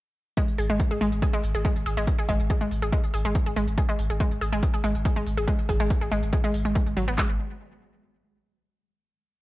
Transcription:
0.37 synth arpeggio sound G#3, kick, closed hi-hat
0.48 closed hi-hat
0.58 sub bass G#1, synth arpeggio sound G#4, open hi-hat
0.70 sub bass G#1, synth arpeggio sound G#3, closed hi-hat
0.80 kick, closed hi-hat
0.91 sub bass G#1, synth arpeggio sound G#4, closed hi-hat
1.01 sub bass G#1, synth arpeggio sound G#3, open hi-hat
1.12 sub bass G#1, closed hi-hat
1.22 synth arpeggio sound G#4, kick, closed hi-hat
1.33 synth arpeggio sound G#3, closed hi-hat
1.44 sub bass G#1, open hi-hat
1.55 sub bass G#1, synth arpeggio sound G#4, closed hi-hat
1.65 synth arpeggio sound G#3, kick, closed hi-hat
1.76 sub bass G#1, closed hi-hat
1.86 sub bass G#1, synth arpeggio sound G#4, open hi-hat
1.97 sub bass G#1, synth arpeggio sound G#3, closed hi-hat
2.07 kick, closed hi-hat
2.19 synth arpeggio sound G#4, closed hi-hat
2.29 sub bass G#1, synth arpeggio sound G#3, kick, open hi-hat
2.40 sub bass G#1, closed hi-hat
2.50 synth arpeggio sound G#4, kick, closed hi-hat
2.61 sub bass G#1, synth arpeggio sound G#3, closed hi-hat
2.71 sub bass G#1, open hi-hat
2.82 sub bass G#1, synth arpeggio sound G#4, closed hi-hat
2.92 synth arpeggio sound G#3, kick, closed hi-hat
3.04 closed hi-hat
3.14 sub bass G#1, synth arpeggio sound G#4, open hi-hat
3.25 sub bass G#1, synth arpeggio sound G#3, closed hi-hat
3.35 kick, closed hi-hat
3.46 sub bass G#1, synth arpeggio sound G#4, closed hi-hat
3.56 sub bass G#1, synth arpeggio sound G#3, open hi-hat
3.68 sub bass G#1, closed hi-hat
3.78 synth arpeggio sound G#4, kick, closed hi-hat
3.89 synth arpeggio sound G#3, closed hi-hat
3.99 sub bass G#1, open hi-hat
4.10 sub bass G#1, synth arpeggio sound G#4, closed hi-hat
4.20 synth arpeggio sound G#3, kick, closed hi-hat
4.31 sub bass G#1, closed hi-hat
4.41 sub bass G#1, synth arpeggio sound G#4, open hi-hat
4.53 sub bass G#1, synth arpeggio sound G#3, closed hi-hat
4.63 kick, closed hi-hat
4.74 synth arpeggio sound G#4, closed hi-hat
4.84 sub bass G#1, synth arpeggio sound G#3, open hi-hat
4.95 sub bass G#1, closed hi-hat
5.05 synth arpeggio sound G#4, kick, closed hi-hat
5.16 sub bass G#1, synth arpeggio sound G#3, closed hi-hat
5.27 sub bass G#1, open hi-hat
5.38 sub bass G#1, synth arpeggio sound G#4, closed hi-hat
5.48 synth arpeggio sound G#3, kick, closed hi-hat
5.59 closed hi-hat
5.69 sub bass G#1, synth arpeggio sound G#4, kick, open hi-hat
5.80 sub bass G#1, synth arpeggio sound G#3, closed hi-hat
5.90 kick, closed hi-hat
6.01 sub bass G#1, synth arpeggio sound G#4, closed hi-hat
6.12 sub bass G#1, synth arpeggio sound G#3, open hi-hat
6.23 sub bass G#1, closed hi-hat
6.33 synth arpeggio sound G#4, kick, closed hi-hat
6.44 synth arpeggio sound G#3, closed hi-hat
6.54 sub bass G#1, open hi-hat
6.65 sub bass G#1, synth arpeggio sound G#3, closed hi-hat
6.75 synth arpeggio sound G#3, kick, closed hi-hat
6.87 sub bass G#1, closed hi-hat
6.97 sub bass G#1, synth arpeggio sound F#3, open hi-hat
7.08 sub bass G#1, synth arpeggio sound B3, closed hi-hat
7.18 sub bass G#1, synth arpeggio sound G#3, kick, clap

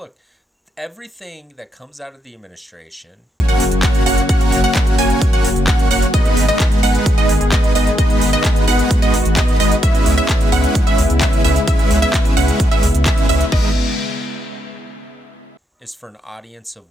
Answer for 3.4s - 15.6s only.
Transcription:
Already playing: analog synth pad C#3 F#3 A#3 F#4
3.48 supersaw synth A#3 C#4 F#4 C#5 F#5, synth pluck F#5, closed hi-hat
3.60 sub bass F#1, open hi-hat
3.71 sub bass F#1, closed hi-hat
3.83 supersaw synth A#3 C#4 F#4 C#5 F#5, synth pluck F#5, kick, clap, closed hi-hat
3.95 closed hi-hat
4.06 sub bass F#1, supersaw synth A#3 C#4 F#4 C#5 F#5, synth pluck F#5, open hi-hat
4.18 closed hi-hat
4.29 supersaw synth A#3 C#4 F#4 C#5 F#5, synth pluck F#5, kick, closed hi-hat
4.41 closed hi-hat
4.52 sub bass F#1, open hi-hat
4.64 supersaw synth A#3 C#4 F#4 C#5 F#5, synth pluck F#5, closed hi-hat
4.75 kick, clap, closed hi-hat
4.87 closed hi-hat
4.98 sub bass F#1, supersaw synth A#3 C#4 F#4 C#5 G#5, synth pluck G#5, open hi-hat
5.10 closed hi-hat
5.22 kick, closed hi-hat
5.33 supersaw synth A#3 C#4 F#4 C#5 F#5, synth pluck F#5, closed hi-hat
5.44 sub bass F#1, open hi-hat
5.56 sub bass F#1, closed hi-hat
5.67 supersaw synth A#3 C#4 F#4 C#5 F#5, synth pluck F#5, kick, clap, closed hi-hat
5.79 closed hi-hat
5.91 sub bass F#1, supersaw synth A#3 C#4 F#4 C#5 F#5, synth pluck F#5, open hi-hat
6.02 closed hi-hat
6.14 analog synth pad D#3 G#3 B3 G#4, supersaw synth G#3 B3 D#4 B4 D#5, synth pluck D#5, kick, closed hi-hat
6.25 closed hi-hat
6.37 sub bass G#1, open hi-hat
6.48 supersaw synth G#3 B3 D#4 B4 D#5, synth pluck D#5, closed hi-hat
6.60 kick, clap, closed hi-hat
6.72 closed hi-hat
6.83 sub bass G#1, supersaw synth G#3 B3 D#4 B4 F#5, synth pluck F#5, open hi-hat
6.95 closed hi-hat
7.06 kick, closed hi-hat
7.18 supersaw synth G#3 B3 D#4 B4 D#5, synth pluck D#5, closed hi-hat
7.29 sub bass G#1, open hi-hat
7.41 sub bass G#1, closed hi-hat
7.52 supersaw synth G#3 B3 D#4 B4 D#5, synth pluck D#5, kick, clap, closed hi-hat
7.64 closed hi-hat
7.75 sub bass G#1, supersaw synth G#3 B3 D#4 B4 D#5, synth pluck D#5, open hi-hat
7.87 closed hi-hat
7.98 supersaw synth G#3 B3 D#4 B4 D#5, analog synth pad F#4, synth pluck D#5, kick, closed hi-hat
8.10 closed hi-hat
8.21 sub bass G#1, open hi-hat
8.33 supersaw synth G#3 B3 D#4 B4 D#5, synth pluck D#5, closed hi-hat
8.44 kick, clap, closed hi-hat
8.56 closed hi-hat
8.68 sub bass G#1, supersaw synth G#3 B3 D#4 B4 F#5, synth pluck F#5, open hi-hat
8.79 closed hi-hat
8.91 kick, closed hi-hat
9.02 supersaw synth G#3 B3 D#4 B4 D#5, synth pluck D#5, closed hi-hat
9.14 sub bass G#1, open hi-hat
9.25 sub bass G#1, closed hi-hat
9.37 supersaw synth G#3 B3 D#4 B4 D#5, synth pluck D#5, kick, clap, closed hi-hat
9.48 closed hi-hat
9.60 sub bass G#1, supersaw synth G#3 B3 D#4 B4 D#5, synth pluck D#5, open hi-hat
9.71 closed hi-hat
9.83 analog synth pad C#3 G#3 E4, supersaw synth G#3 C#4 E4 B4 E5, synth pluck E5, kick, closed hi-hat
9.95 closed hi-hat
10.06 sub bass C#2, open hi-hat
10.17 supersaw synth G#3 C#4 E4 B4 E5, synth pluck E5, closed hi-hat
10.29 kick, clap, closed hi-hat
10.41 closed hi-hat
10.52 sub bass C#2, supersaw synth G#3 C#4 E4 B4 F#5, synth pluck F#5, open hi-hat
10.64 closed hi-hat
10.75 kick, closed hi-hat
10.87 supersaw synth G#3 C#4 E4 B4 E5, synth pluck E5, closed hi-hat
10.98 sub bass C#2, open hi-hat
11.10 sub bass C#2, closed hi-hat
11.21 supersaw synth G#3 C#4 E4 B4 E5, synth pluck E5, kick, clap, closed hi-hat
11.33 closed hi-hat
11.44 sub bass C#2, supersaw synth G#3 C#4 E4 B4 E5, synth pluck E5, open hi-hat
11.56 closed hi-hat
11.67 supersaw synth G#3 C#4 E4 B4 E5, synth pluck E5, kick, closed hi-hat
11.79 closed hi-hat
11.91 sub bass C#2, open hi-hat
12.02 supersaw synth G#3 C#4 E4 B4 E5, synth pluck E5, closed hi-hat
12.14 kick, clap, closed hi-hat
12.25 closed hi-hat
12.37 sub bass C#2, supersaw synth G#3 C#4 E4 B4 F#5, synth pluck F#5, open hi-hat
12.48 closed hi-hat
12.60 kick, closed hi-hat
12.71 supersaw synth G#3 C#4 E4 B4 E5, synth pluck E5, closed hi-hat
12.83 sub bass C#2, open hi-hat
12.94 sub bass C#2, closed hi-hat
13.06 supersaw synth G#3 C#4 E4 B4 E5, synth pluck E5, kick, clap, closed hi-hat
13.18 closed hi-hat
13.29 sub bass C#2, supersaw synth G#3 C#4 E4 B4 E5, synth pluck E5, open hi-hat
13.41 closed hi-hat
13.52 sub bass G#1, supersaw synth G#3 B3 D#4 B4 D#5, synth pluck D#5, kick, crash

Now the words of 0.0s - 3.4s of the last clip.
look, everything that comes out of the administration